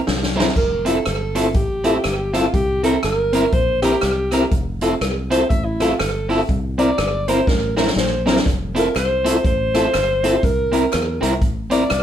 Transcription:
0.07 fingered electric bass C2, snare
0.23 snare
0.36 clean electric guitar C4 E4 A#4, tonewheel organ C4 E4 A#4
0.40 snare
0.56 fingered electric bass F1, alto saxophone A#4, kick, splash
0.85 clean electric guitar C4 E4 A4, tonewheel organ E4 F4 A4, alto saxophone A4, closed hi-hat
1.06 fingered electric bass G1, cross-stick, closed hi-hat
1.35 clean electric guitar C4 E4 A4, tonewheel organ E4 F4 A4, closed hi-hat
1.54 fingered electric bass A1, alto saxophone G4, kick, closed hi-hat
1.84 clean electric guitar C4 E4 A4, tonewheel organ E4 F4 A4, closed hi-hat
2.04 fingered electric bass G1, cross-stick, closed hi-hat
2.33 clean electric guitar C4 E4 A4, tonewheel organ E4 F4 A4, alto saxophone F4, cross-stick, closed hi-hat
2.54 fingered electric bass C2, alto saxophone G4, kick, closed hi-hat
2.83 tonewheel organ C4 E4 A#4, clean electric guitar C4 E4 A#4, alto saxophone A4, closed hi-hat
3.03 fingered electric bass G1, alto saxophone A#4, cross-stick, closed hi-hat
3.32 tonewheel organ C4 E4 A#4, clean electric guitar C4 E4 A#4, closed hi-hat
3.52 fingered electric bass A#1, alto saxophone C5, kick, closed hi-hat
3.82 tonewheel organ C4 E4 A#4, clean electric guitar C4 E4 A#4, alto saxophone G4, cross-stick, closed hi-hat
4.01 fingered electric bass C2, cross-stick, closed hi-hat
4.31 clean electric guitar C4 E4 A#4, tonewheel organ C4 E4 A#4, cross-stick, closed hi-hat
4.51 fingered electric bass F1, kick, closed hi-hat
4.81 clean electric guitar C4 E4 A4, tonewheel organ E4 F4 A4, closed hi-hat
5.01 fingered electric bass C2, cross-stick, closed hi-hat
5.30 clean electric guitar C4 E4 A4, tonewheel organ E4 F4 A4, alto saxophone C5, closed hi-hat
5.49 fingered electric bass A1, alto saxophone E5, kick, closed hi-hat
5.65 alto saxophone E4
5.80 clean electric guitar C4 E4 A4, tonewheel organ E4 F4 A4, alto saxophone F4, cross-stick, closed hi-hat
5.99 fingered electric bass G1, alto saxophone A4, cross-stick, closed hi-hat
6.29 clean electric guitar C4 E4 A4, tonewheel organ E4 F4 A4, open hi-hat
6.49 fingered electric bass C2, kick, closed hi-hat
6.78 tonewheel organ C4 E4 A#4, clean electric guitar C4 E4 A#4, alto saxophone D5, closed hi-hat
6.98 fingered electric bass G1, cross-stick, closed hi-hat
7.28 tonewheel organ C4 E4 A#4, clean electric guitar C4 E4 A#4, alto saxophone C5, closed hi-hat
7.47 fingered electric bass A1, alto saxophone A#4, kick, snare
7.77 clean electric guitar C4 E4 A#4, tonewheel organ C4 E4 A#4, alto saxophone A#4, snare
7.87 snare
7.96 fingered electric bass A#1, alto saxophone C5, snare
8.26 clean electric guitar C4 E4 A#4, tonewheel organ C4 E4 A#4, snare
8.36 snare
8.46 fingered electric bass F1, kick, closed hi-hat
8.75 clean electric guitar C4 E4 A4, tonewheel organ E4 F4 A4, alto saxophone A#4, closed hi-hat
8.96 fingered electric bass C2, alto saxophone C5, cross-stick, clap, closed hi-hat
9.24 clean electric guitar C4 E4 A4, tonewheel organ E4 F4 A4, closed hi-hat
9.45 fingered electric bass A1, alto saxophone C5, kick, closed hi-hat
9.74 clean electric guitar C4 E4 A4, tonewheel organ E4 F4 A4, cross-stick, closed hi-hat
9.94 fingered electric bass G1, cross-stick, clap, closed hi-hat
10.23 clean electric guitar C4 E4 A4, tonewheel organ E4 F4 A4, closed hi-hat
10.43 fingered electric bass C2, alto saxophone A#4, kick, closed hi-hat
10.72 clean electric guitar C4 E4 A#4, tonewheel organ C4 E4 A#4, closed hi-hat
10.93 fingered electric bass E2, cross-stick, clap, closed hi-hat
11.21 fingered electric bass C2, clean electric guitar C4 E4 A#4, tonewheel organ C4 E4 A#4, closed hi-hat
11.42 fingered electric bass A1, kick, closed hi-hat
11.70 clean electric guitar C4 E4 A#4, tonewheel organ C4 E4 A#4, alto saxophone D5, closed hi-hat
11.90 fingered electric bass C2, cross-stick, clap, closed hi-hat

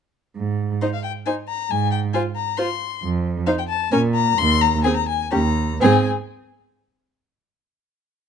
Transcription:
0.36 cello G#2
0.82 viola D#4, violin C5 D#5
0.94 violin F5
1.04 violin G5
1.26 viola D#4, violin C5 G#5
1.49 violin A#5
1.70 cello G#2, violin G#5
1.91 violin G5
2.13 viola F4, violin C5 G#5
2.36 violin A#5
2.57 viola F4, violin C5 C6
3.03 cello F2
3.47 viola D#4, violin C5 F5
3.59 violin G5
3.69 violin A5
3.92 cello A#2, viola C#4, violin A#4 G#5
4.15 violin A#5
4.38 cello D#2, violin C6
4.61 violin A#5
4.84 viola C4, violin G#4 G#5
4.96 violin A#5
5.09 violin G#5
5.31 cello D#2, viola C#4, violin G4 A#5
5.80 cello G#2, viola C4, violin G#4 G#5

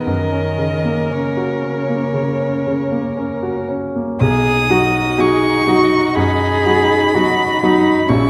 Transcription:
Already playing: grand piano D#4
0.06 grand piano F#2, cello D#3, viola A#4, violin D#5
0.32 grand piano C#4
0.58 grand piano C#3
0.85 grand piano A#3
1.11 cello C#3, grand piano C#4, violin C#5
1.37 grand piano F#4
1.63 grand piano C#4
1.89 grand piano A#3
2.14 grand piano C#3
2.40 grand piano C#4
2.67 grand piano C#3
2.91 grand piano A#3
3.17 grand piano C#4
3.43 grand piano F#4
3.69 grand piano C#4
3.96 grand piano A#3
4.21 grand piano B1, viola D#4, cello G#4, violin D#6
4.70 grand piano F#3 D#4 F#4, cello F#4
5.18 grand piano F#3 D#4 F#4, cello G#4, violin C#6
5.67 grand piano F#3 D#4 F#4, cello F#4
6.16 grand piano F#2, cello G#4, violin B5
6.66 grand piano F#3 D#4 F#4
7.15 grand piano F#3 D#4 F#4, cello F#4
7.63 grand piano F#3 D#4 F#4, cello D#4
8.08 grand piano A#1, cello C#4, viola E4, violin C#6

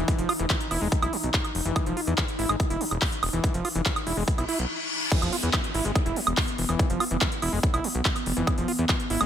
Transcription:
Already playing: synth texture E3 D#4
0.08 acid bass E3, kick, closed hi-hat
0.18 analog synth bass F1, acid bass F3, closed hi-hat
0.29 acid bass F4, open hi-hat, high woodblock
0.39 analog synth bass F1, acid bass E3, closed hi-hat
0.50 acid bass E3, kick, clap, closed hi-hat
0.60 closed hi-hat
0.71 analog synth bass E1, acid bass E4, open hi-hat, high woodblock
0.81 analog synth bass E1, acid bass G#3, open hi-hat
0.92 kick, closed hi-hat
1.02 analog synth bass B1, acid bass E4, closed hi-hat, high woodblock
1.13 acid bass E3, open hi-hat
1.23 analog synth bass B1, closed hi-hat
1.34 kick, clap, closed hi-hat
1.44 closed hi-hat, high woodblock
1.55 analog synth bass F1, open hi-hat
1.65 analog synth bass F1, acid bass E3, closed hi-hat
1.76 kick, closed hi-hat, high woodblock
1.86 analog synth bass E1, acid bass F3, closed hi-hat
1.97 acid bass F4, open hi-hat
2.07 analog synth bass E2, acid bass E3, closed hi-hat
2.18 acid bass E3, kick, clap, closed hi-hat, high woodblock
2.28 closed hi-hat
2.39 analog synth bass G#1, acid bass E4, open hi-hat
2.49 analog synth bass G#1, acid bass G#3, closed hi-hat, high woodblock
2.60 kick, closed hi-hat
2.70 analog synth bass E1, acid bass E4, closed hi-hat
2.81 acid bass E3, open hi-hat
2.91 analog synth bass E1, closed hi-hat, high woodblock
3.02 kick, clap, open hi-hat
3.12 closed hi-hat
3.23 analog synth bass E1, open hi-hat, high woodblock
3.33 analog synth bass E1, acid bass E3, closed hi-hat
3.44 acid bass E3, kick, closed hi-hat
3.54 analog synth bass F1, acid bass F3, closed hi-hat
3.65 acid bass F4, open hi-hat, high woodblock
3.75 analog synth bass F1, acid bass E3, closed hi-hat
3.86 acid bass E3, kick, clap, closed hi-hat
3.96 closed hi-hat, high woodblock
4.07 analog synth bass E1, acid bass E4, open hi-hat
4.17 analog synth bass E1, acid bass G#3, open hi-hat
4.28 kick, closed hi-hat, reverse cymbal
4.38 analog synth bass B1, acid bass E4, closed hi-hat, high woodblock
4.49 acid bass E4, open hi-hat
4.59 analog synth bass B1, closed hi-hat
5.12 synth texture E3 B3, acid bass E3, kick, closed hi-hat, crash, downlifter
5.22 analog synth bass E1, acid bass F3, closed hi-hat, high woodblock
5.33 acid bass F4, open hi-hat
5.43 analog synth bass E2, acid bass E3, closed hi-hat
5.53 acid bass E3, kick, clap, closed hi-hat, high woodblock
5.64 closed hi-hat
5.74 analog synth bass G#1, acid bass E4, open hi-hat
5.85 analog synth bass G#1, acid bass G#3, closed hi-hat
5.95 kick, closed hi-hat, high woodblock
6.06 analog synth bass E1, acid bass E4, closed hi-hat
6.16 acid bass E3, open hi-hat
6.27 analog synth bass E1, closed hi-hat, high woodblock
6.37 kick, clap, open hi-hat
6.48 closed hi-hat
6.58 analog synth bass E1, open hi-hat
6.69 analog synth bass E1, acid bass E3, closed hi-hat, high woodblock
6.79 acid bass E3, kick, closed hi-hat
6.90 analog synth bass F1, acid bass F3, closed hi-hat
7.00 acid bass F4, open hi-hat, high woodblock
7.11 analog synth bass F1, acid bass E3, closed hi-hat
7.21 acid bass E3, kick, clap, closed hi-hat
7.32 closed hi-hat
7.42 analog synth bass E1, acid bass E4, open hi-hat, high woodblock
7.53 analog synth bass E1, acid bass G#3, open hi-hat
7.63 kick, closed hi-hat
7.74 analog synth bass B1, acid bass E4, closed hi-hat, high woodblock
7.84 acid bass E3, open hi-hat
7.95 analog synth bass B1, closed hi-hat
8.05 kick, clap, closed hi-hat
8.16 closed hi-hat, high woodblock
8.26 analog synth bass F1, open hi-hat
8.37 analog synth bass F1, acid bass E3, closed hi-hat
8.47 kick, closed hi-hat, high woodblock
8.58 analog synth bass E1, acid bass F3, closed hi-hat
8.68 acid bass F4, open hi-hat
8.79 analog synth bass E2, acid bass E3, closed hi-hat
8.89 acid bass E3, kick, clap, closed hi-hat, high woodblock
9.00 closed hi-hat
9.10 analog synth bass G#1, acid bass E4, open hi-hat
9.21 analog synth bass G#1, acid bass G#3, closed hi-hat, high woodblock

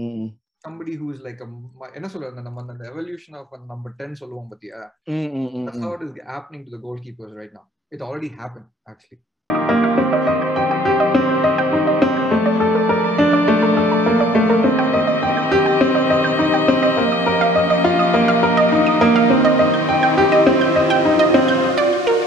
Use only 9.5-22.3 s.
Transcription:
Already playing: string quartet D#3 A#3 F4 G4, upright piano A#3 D#4 F4 A#4 D#5, riser
9.55 synth arpeggio sound D#6
9.69 upright piano A#3
9.84 synth arpeggio sound F5
9.98 upright piano C4, string quartet C4 C5
10.13 synth arpeggio sound D#5
10.27 upright piano D#5
10.42 synth arpeggio sound G6
10.56 upright piano G5
10.71 synth arpeggio sound G5
10.85 upright piano G4
11.00 synth arpeggio sound D#5
11.14 upright piano C4
11.29 synth arpeggio sound G6
11.44 upright piano D#5
11.58 synth arpeggio sound G5
11.73 upright piano D#4
11.87 synth arpeggio sound D#5
12.02 upright piano C4
12.17 synth arpeggio sound G6
12.31 string quartet F3 D5 A5, upright piano A3
12.46 synth arpeggio sound D5
12.60 upright piano A4
12.75 synth arpeggio sound A#4
12.89 upright piano A#4
13.04 synth arpeggio sound A#5
13.18 upright piano D4
13.33 synth arpeggio sound D5
13.48 upright piano A3
13.63 synth arpeggio sound A#4
13.77 upright piano A4
13.92 synth arpeggio sound A#5
14.06 upright piano A#3
14.20 synth arpeggio sound D5
14.35 upright piano A3
14.50 synth arpeggio sound A#4
14.64 string quartet D#3 C4 G4 D#5, upright piano C4
14.79 synth arpeggio sound G5
14.94 upright piano D#5
15.07 synth arpeggio sound D#5
15.23 upright piano G5
15.37 synth arpeggio sound G6
15.52 upright piano G4
15.66 synth arpeggio sound G5
15.81 upright piano C4
15.95 synth arpeggio sound D#5
16.10 upright piano D#5
16.24 synth arpeggio sound G6
16.39 upright piano D#4
16.54 synth arpeggio sound G5
16.68 upright piano C4
16.83 synth arpeggio sound D#5
16.97 string quartet F3 A#3, upright piano A#3
17.12 synth arpeggio sound D#6
17.26 upright piano A#4
17.41 synth arpeggio sound F5
17.55 upright piano D#5
17.70 synth arpeggio sound D#5
17.84 upright piano F4
17.99 synth arpeggio sound D#6
18.14 upright piano A#3
18.28 synth arpeggio sound F5
18.43 upright piano A#4
18.57 synth arpeggio sound D#5
18.72 upright piano D#4
18.87 synth arpeggio sound D#6
19.01 upright piano A#3
19.16 synth arpeggio sound F5
19.30 string quartet D#3 C4, upright piano C4
19.45 synth arpeggio sound D#5
19.59 upright piano D#5
19.74 synth arpeggio sound G6
19.89 upright piano G5
20.03 synth arpeggio sound G5
20.18 upright piano G4
20.32 synth arpeggio sound D#5
20.47 upright piano C4
20.61 synth arpeggio sound G6
20.76 upright piano D#5
20.90 synth arpeggio sound G5
21.05 upright piano D#4
21.19 synth arpeggio sound D#5
21.34 upright piano C4
21.48 synth arpeggio sound G6
21.77 synth arpeggio sound D5
22.07 synth arpeggio sound A#4

